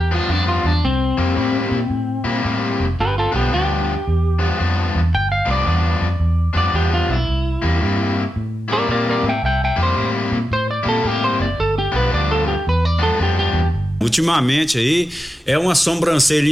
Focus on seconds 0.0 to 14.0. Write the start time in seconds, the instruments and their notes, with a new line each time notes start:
Already playing: fingered electric bass E2, clean electric guitar G4
0.11 overdriven electric guitar G2 F3 B3 D4, clean electric guitar F4
0.29 fingered electric bass F2, overdriven electric guitar G2 F3 B3 D4, clean electric guitar D4
0.48 clean electric guitar F4
0.64 fingered electric bass E2, clean electric guitar D4
0.84 fingered electric bass C2, clean electric guitar C4
1.17 fingered electric bass F2, overdriven electric guitar C3 G3 A#3 E4
1.36 fingered electric bass A2, overdriven electric guitar C3 G3 A#3 E4
1.71 fingered electric bass A#2
1.90 fingered electric bass A2
2.24 fingered electric bass A#2, overdriven electric guitar C3 G3 A#3 E4
2.43 fingered electric bass A2, overdriven electric guitar C3 G3 A#3 E4
2.80 fingered electric bass F1
2.99 fingered electric bass G1, clean electric guitar G4 B4
3.18 clean electric guitar F4 A4
3.32 fingered electric bass B1, overdriven electric guitar G2 F3 B3 D4, clean electric guitar G4
3.36 clean electric guitar B3
3.52 fingered electric bass D2, overdriven electric guitar G2 F3 B3 D4, clean electric guitar G4
4.07 fingered electric bass E2
4.39 overdriven electric guitar G2 F3 B3 D4
4.58 fingered electric bass F2, overdriven electric guitar G2 F3 B3 D4
4.95 fingered electric bass E2
5.13 fingered electric bass G1, clean electric guitar G5
5.32 clean electric guitar F5
5.46 fingered electric bass C2, overdriven electric guitar G2 F3 B3 D4
5.51 clean electric guitar D5
5.65 fingered electric bass E2, overdriven electric guitar G2 F3 B3 D4
6.01 fingered electric bass F2
6.20 fingered electric bass E2
6.53 fingered electric bass F2, overdriven electric guitar G2 F3 B3 D4
6.57 clean electric guitar D5
6.73 fingered electric bass E2, overdriven electric guitar G2 F3 B3 D4, clean electric guitar G4
6.94 clean electric guitar F4
7.09 fingered electric bass B1, clean electric guitar E4
7.29 fingered electric bass C2
7.62 fingered electric bass E2, overdriven electric guitar C3 G3 A#3 E4
7.81 fingered electric bass G2, overdriven electric guitar C3 G3 A#3 E4
8.36 fingered electric bass A2
8.68 overdriven electric guitar C3 G3 A#3 E4
8.72 clean electric guitar A#4 D5
8.88 fingered electric bass A#2, overdriven electric guitar C3 G3 A#3 E4, clean electric guitar A#4 D5
9.09 clean electric guitar A#4 D5
9.23 fingered electric bass A2
9.29 clean electric guitar E5 G5
9.42 fingered electric bass C2, clean electric guitar E5 G5
9.64 clean electric guitar E5 G5
9.76 fingered electric bass F2, overdriven electric guitar C3 G3 A#3 E4
9.83 clean electric guitar C5
9.95 fingered electric bass A2, overdriven electric guitar C3 G3 A#3 E4
10.32 fingered electric bass A#2
10.51 fingered electric bass A2, clean electric guitar C5
10.71 clean electric guitar D5
10.83 fingered electric bass A#2, overdriven electric guitar C3 G3 A#3 E4
10.89 clean electric guitar A4
11.03 fingered electric bass A2, overdriven electric guitar C3 G3 A#3 E4
11.07 clean electric guitar G4
11.24 clean electric guitar C5
11.40 fingered electric bass F#1, clean electric guitar D5
11.59 fingered electric bass G1, clean electric guitar A4
11.79 clean electric guitar G4
11.92 fingered electric bass B1, overdriven electric guitar G2 F3 B3 D4
11.96 clean electric guitar B4
12.11 fingered electric bass D2, overdriven electric guitar G2 F3 B3 D4, clean electric guitar D5
12.31 clean electric guitar A4
12.48 clean electric guitar G4
12.67 fingered electric bass E2, clean electric guitar B4
12.85 clean electric guitar D5
12.99 overdriven electric guitar G2 F3 B3 D4
13.03 clean electric guitar A4
13.18 fingered electric bass F2, overdriven electric guitar G2 F3 B3 D4
13.23 clean electric guitar G4
13.39 clean electric guitar G4
13.53 fingered electric bass E2
13.74 fingered electric bass G1